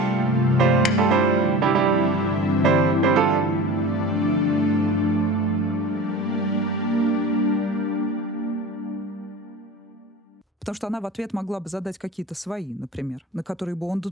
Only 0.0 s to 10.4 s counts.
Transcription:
0, 0, Header, 1, 4, 480
1, 0, Start_track
1, 0, Tempo, 500000
1, 9998, End_track
2, 0, Start_track
2, 0, Title_t, "Grand piano"
2, 0, Program_c, 0, 0
2, 0, Note_on_c, 0, 55, 82
2, 0, Note_on_c, 0, 65, 77
2, 0, Note_on_c, 0, 67, 74
2, 0, Note_on_c, 0, 69, 96
2, 248, Note_off_c, 0, 55, 0
2, 249, Note_off_c, 0, 65, 0
2, 250, Note_off_c, 0, 67, 0
2, 251, Note_off_c, 0, 69, 0
2, 570, Note_on_c, 0, 55, 83
2, 571, Note_on_c, 0, 65, 78
2, 573, Note_on_c, 0, 67, 77
2, 576, Note_on_c, 0, 72, 91
2, 802, Note_off_c, 0, 55, 0
2, 803, Note_off_c, 0, 65, 0
2, 804, Note_off_c, 0, 67, 0
2, 805, Note_off_c, 0, 72, 0
2, 939, Note_on_c, 0, 55, 78
2, 939, Note_on_c, 0, 65, 69
2, 941, Note_on_c, 0, 67, 72
2, 943, Note_on_c, 0, 69, 90
2, 1047, Note_off_c, 0, 55, 0
2, 1061, Note_on_c, 0, 55, 84
2, 1063, Note_off_c, 0, 65, 0
2, 1063, Note_on_c, 0, 62, 80
2, 1064, Note_off_c, 0, 67, 0
2, 1064, Note_off_c, 0, 69, 0
2, 1065, Note_on_c, 0, 64, 80
2, 1067, Note_on_c, 0, 72, 97
2, 1456, Note_off_c, 0, 55, 0
2, 1457, Note_off_c, 0, 62, 0
2, 1458, Note_off_c, 0, 64, 0
2, 1459, Note_off_c, 0, 72, 0
2, 1552, Note_on_c, 0, 55, 80
2, 1553, Note_on_c, 0, 62, 77
2, 1555, Note_on_c, 0, 64, 77
2, 1558, Note_on_c, 0, 67, 92
2, 1631, Note_off_c, 0, 55, 0
2, 1632, Note_off_c, 0, 62, 0
2, 1633, Note_off_c, 0, 64, 0
2, 1634, Note_off_c, 0, 67, 0
2, 1677, Note_on_c, 0, 55, 82
2, 1678, Note_on_c, 0, 62, 75
2, 1679, Note_on_c, 0, 64, 72
2, 1682, Note_on_c, 0, 67, 91
2, 2218, Note_off_c, 0, 55, 0
2, 2219, Note_off_c, 0, 62, 0
2, 2219, Note_off_c, 0, 64, 0
2, 2220, Note_off_c, 0, 67, 0
2, 2538, Note_on_c, 0, 55, 81
2, 2540, Note_on_c, 0, 62, 75
2, 2542, Note_on_c, 0, 64, 77
2, 2544, Note_on_c, 0, 72, 93
2, 2771, Note_off_c, 0, 55, 0
2, 2772, Note_off_c, 0, 62, 0
2, 2773, Note_off_c, 0, 64, 0
2, 2774, Note_off_c, 0, 72, 0
2, 2907, Note_on_c, 0, 55, 78
2, 2908, Note_on_c, 0, 62, 72
2, 2909, Note_on_c, 0, 64, 73
2, 2911, Note_on_c, 0, 72, 83
2, 3016, Note_off_c, 0, 55, 0
2, 3018, Note_off_c, 0, 62, 0
2, 3031, Note_on_c, 0, 55, 85
2, 3032, Note_off_c, 0, 64, 0
2, 3032, Note_on_c, 0, 62, 80
2, 3033, Note_off_c, 0, 72, 0
2, 3034, Note_on_c, 0, 65, 78
2, 3035, Note_on_c, 0, 69, 96
2, 3229, Note_off_c, 0, 55, 0
2, 3229, Note_off_c, 0, 62, 0
2, 3230, Note_off_c, 0, 65, 0
2, 3231, Note_off_c, 0, 69, 0
2, 9998, End_track
3, 0, Start_track
3, 0, Title_t, "Ambient pad"
3, 0, Program_c, 1, 92
3, 0, Note_on_c, 1, 43, 82
3, 0, Note_on_c, 1, 48, 73
3, 0, Note_on_c, 1, 53, 75
3, 0, Note_on_c, 1, 55, 77
3, 0, Note_on_c, 1, 57, 73
3, 0, Note_on_c, 1, 65, 86
3, 1046, Note_off_c, 1, 53, 0
3, 1046, Note_off_c, 1, 65, 0
3, 1047, Note_off_c, 1, 48, 0
3, 1047, Note_off_c, 1, 57, 0
3, 1061, Note_on_c, 1, 60, 77
3, 1062, Note_on_c, 1, 50, 76
3, 1062, Note_on_c, 1, 52, 75
3, 1062, Note_on_c, 1, 64, 91
3, 2993, Note_off_c, 1, 55, 0
3, 3012, Note_off_c, 1, 50, 0
3, 3012, Note_off_c, 1, 52, 0
3, 3012, Note_off_c, 1, 60, 0
3, 3012, Note_off_c, 1, 64, 0
3, 3033, Note_on_c, 1, 62, 87
3, 3034, Note_on_c, 1, 53, 74
3, 3034, Note_on_c, 1, 57, 74
3, 5210, Note_off_c, 1, 43, 0
3, 5226, Note_off_c, 1, 53, 0
3, 5226, Note_off_c, 1, 62, 0
3, 5227, Note_off_c, 1, 57, 0
3, 5249, Note_on_c, 1, 62, 81
3, 5250, Note_on_c, 1, 58, 72
3, 5251, Note_on_c, 1, 55, 78
3, 9047, Note_off_c, 1, 62, 0
3, 9048, Note_off_c, 1, 58, 0
3, 9049, Note_off_c, 1, 55, 0
3, 9998, End_track
4, 0, Start_track
4, 0, Title_t, "Drums"
4, 818, Note_on_c, 9, 26, 100
4, 914, Note_off_c, 9, 26, 0
4, 9998, End_track
0, 0, End_of_file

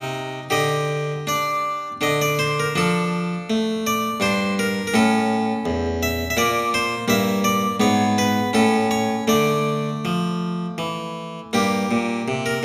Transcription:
0, 0, Header, 1, 2, 480
1, 0, Start_track
1, 0, Key_signature, -1, "minor"
1, 0, Tempo, 738007
1, 337, Time_signature, 3, 2, 24, 8
1, 2740, Tempo, 714286
1, 5140, Tempo, 748130
1, 8260, End_track
2, 0, Start_track
2, 0, Title_t, "Harpsichord"
2, 0, Program_c, 0, 6
2, 0, Note_on_c, 0, 48, 62
2, 0, Note_on_c, 0, 63, 40
2, 0, Note_on_c, 0, 75, 83
2, 245, Note_off_c, 0, 48, 0
2, 276, Note_off_c, 0, 75, 0
2, 313, Note_off_c, 0, 63, 0
2, 327, Note_on_c, 0, 67, 42
2, 331, Note_on_c, 0, 50, 62
2, 338, Note_on_c, 0, 75, 85
2, 723, Note_off_c, 0, 50, 0
2, 824, Note_off_c, 0, 75, 0
2, 827, Note_on_c, 0, 62, 46
2, 836, Note_on_c, 0, 74, 62
2, 1216, Note_off_c, 0, 62, 0
2, 1245, Note_off_c, 0, 74, 0
2, 1280, Note_off_c, 0, 67, 0
2, 1307, Note_on_c, 0, 62, 33
2, 1311, Note_on_c, 0, 50, 45
2, 1319, Note_on_c, 0, 75, 78
2, 1436, Note_off_c, 0, 75, 0
2, 1441, Note_on_c, 0, 74, 68
2, 1553, Note_on_c, 0, 72, 83
2, 1557, Note_off_c, 0, 74, 0
2, 1673, Note_off_c, 0, 72, 0
2, 1688, Note_on_c, 0, 70, 59
2, 1696, Note_off_c, 0, 50, 0
2, 1763, Note_off_c, 0, 62, 0
2, 1792, Note_on_c, 0, 53, 55
2, 1792, Note_on_c, 0, 62, 42
2, 1799, Note_off_c, 0, 70, 0
2, 1806, Note_on_c, 0, 69, 79
2, 2171, Note_off_c, 0, 53, 0
2, 2274, Note_on_c, 0, 57, 47
2, 2404, Note_off_c, 0, 69, 0
2, 2514, Note_on_c, 0, 74, 90
2, 2651, Note_off_c, 0, 57, 0
2, 2711, Note_off_c, 0, 74, 0
2, 2715, Note_off_c, 0, 62, 0
2, 2732, Note_on_c, 0, 43, 56
2, 2737, Note_on_c, 0, 62, 40
2, 2745, Note_on_c, 0, 72, 80
2, 2950, Note_off_c, 0, 72, 0
2, 2995, Note_on_c, 0, 70, 96
2, 3123, Note_off_c, 0, 43, 0
2, 3175, Note_off_c, 0, 70, 0
2, 3183, Note_on_c, 0, 70, 61
2, 3197, Note_off_c, 0, 62, 0
2, 3227, Note_on_c, 0, 61, 44
2, 3228, Note_off_c, 0, 70, 0
2, 3228, Note_on_c, 0, 45, 67
2, 3237, Note_on_c, 0, 69, 88
2, 3612, Note_off_c, 0, 45, 0
2, 3709, Note_on_c, 0, 40, 61
2, 3845, Note_off_c, 0, 69, 0
2, 3959, Note_on_c, 0, 76, 105
2, 4090, Note_off_c, 0, 40, 0
2, 4117, Note_off_c, 0, 76, 0
2, 4145, Note_on_c, 0, 76, 85
2, 4158, Note_off_c, 0, 61, 0
2, 4187, Note_off_c, 0, 76, 0
2, 4188, Note_on_c, 0, 46, 65
2, 4190, Note_on_c, 0, 58, 49
2, 4196, Note_on_c, 0, 74, 97
2, 4394, Note_off_c, 0, 74, 0
2, 4439, Note_on_c, 0, 72, 113
2, 4568, Note_off_c, 0, 46, 0
2, 4635, Note_off_c, 0, 72, 0
2, 4637, Note_off_c, 0, 58, 0
2, 4665, Note_on_c, 0, 58, 51
2, 4666, Note_on_c, 0, 43, 73
2, 4678, Note_on_c, 0, 76, 119
2, 4873, Note_off_c, 0, 76, 0
2, 4911, Note_on_c, 0, 74, 106
2, 5047, Note_off_c, 0, 43, 0
2, 5111, Note_off_c, 0, 74, 0
2, 5115, Note_off_c, 0, 58, 0
2, 5148, Note_on_c, 0, 44, 66
2, 5148, Note_on_c, 0, 59, 45
2, 5158, Note_on_c, 0, 73, 90
2, 5350, Note_off_c, 0, 73, 0
2, 5396, Note_on_c, 0, 71, 98
2, 5524, Note_off_c, 0, 44, 0
2, 5590, Note_off_c, 0, 71, 0
2, 5592, Note_off_c, 0, 59, 0
2, 5621, Note_on_c, 0, 61, 46
2, 5628, Note_on_c, 0, 45, 61
2, 5630, Note_on_c, 0, 69, 89
2, 5827, Note_off_c, 0, 69, 0
2, 5862, Note_on_c, 0, 73, 93
2, 6008, Note_off_c, 0, 45, 0
2, 6064, Note_off_c, 0, 73, 0
2, 6074, Note_off_c, 0, 61, 0
2, 6096, Note_on_c, 0, 57, 39
2, 6098, Note_on_c, 0, 50, 51
2, 6106, Note_on_c, 0, 74, 79
2, 6488, Note_off_c, 0, 50, 0
2, 6593, Note_on_c, 0, 53, 45
2, 6979, Note_off_c, 0, 53, 0
2, 7063, Note_on_c, 0, 52, 52
2, 7077, Note_off_c, 0, 74, 0
2, 7451, Note_off_c, 0, 52, 0
2, 7526, Note_off_c, 0, 57, 0
2, 7544, Note_on_c, 0, 58, 31
2, 7546, Note_on_c, 0, 43, 48
2, 7551, Note_on_c, 0, 67, 66
2, 7736, Note_off_c, 0, 43, 0
2, 7785, Note_on_c, 0, 46, 46
2, 7974, Note_off_c, 0, 46, 0
2, 8023, Note_on_c, 0, 48, 45
2, 8052, Note_off_c, 0, 67, 0
2, 8139, Note_on_c, 0, 70, 59
2, 8211, Note_off_c, 0, 48, 0
2, 8258, Note_off_c, 0, 70, 0
2, 8260, Note_off_c, 0, 58, 0
2, 8260, End_track
0, 0, End_of_file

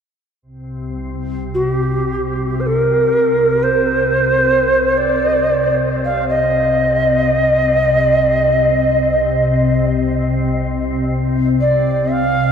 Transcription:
0, 0, Header, 1, 3, 480
1, 0, Start_track
1, 0, Key_signature, -3, "minor"
1, 0, Tempo, 500000
1, 12017, End_track
2, 0, Start_track
2, 0, Title_t, "Native American-style wooden flute"
2, 0, Program_c, 0, 77
2, 1475, Note_on_c, 0, 66, 62
2, 1591, Note_off_c, 0, 66, 0
2, 1591, Note_on_c, 0, 67, 62
2, 2493, Note_on_c, 0, 72, 40
2, 2507, Note_off_c, 0, 67, 0
2, 2551, Note_on_c, 0, 70, 63
2, 2566, Note_off_c, 0, 72, 0
2, 3481, Note_on_c, 0, 72, 68
2, 3495, Note_off_c, 0, 70, 0
2, 4768, Note_on_c, 0, 74, 66
2, 4782, Note_off_c, 0, 72, 0
2, 5537, Note_off_c, 0, 74, 0
2, 5804, Note_on_c, 0, 77, 72
2, 6025, Note_off_c, 0, 77, 0
2, 6031, Note_on_c, 0, 75, 76
2, 9464, Note_off_c, 0, 75, 0
2, 11137, Note_on_c, 0, 74, 68
2, 11628, Note_on_c, 0, 77, 75
2, 11642, Note_off_c, 0, 74, 0
2, 12017, Note_off_c, 0, 77, 0
2, 12017, End_track
3, 0, Start_track
3, 0, Title_t, "Ambient pad"
3, 0, Program_c, 1, 92
3, 405, Note_on_c, 1, 36, 65
3, 410, Note_on_c, 1, 48, 61
3, 12017, Note_off_c, 1, 36, 0
3, 12017, Note_off_c, 1, 48, 0
3, 12017, End_track
0, 0, End_of_file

